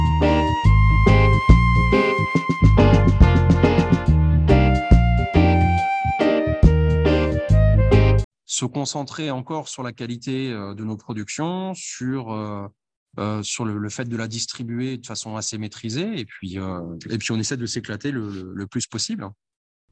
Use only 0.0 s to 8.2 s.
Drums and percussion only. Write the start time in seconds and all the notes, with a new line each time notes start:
0.05 closed hi-hat
0.22 open hi-hat
0.47 closed hi-hat
0.64 closed hi-hat
1.07 snare, closed hi-hat
1.33 closed hi-hat
1.49 kick, snare, closed hi-hat
1.75 closed hi-hat
1.91 open hi-hat
2.18 closed hi-hat
2.35 snare
2.49 snare
2.64 snare
2.79 snare
2.93 snare
3.07 snare
3.21 kick, snare
3.35 snare
3.50 snare
3.64 snare
3.78 snare
3.92 snare
4.06 closed hi-hat
4.49 closed hi-hat
4.75 closed hi-hat
4.91 kick, snare, closed hi-hat
5.17 closed hi-hat
5.33 closed hi-hat
5.61 closed hi-hat
5.78 closed hi-hat
6.20 closed hi-hat
6.63 kick, snare, closed hi-hat
6.90 closed hi-hat
7.06 open hi-hat
7.32 closed hi-hat
7.49 closed hi-hat
7.92 closed hi-hat
8.18 closed hi-hat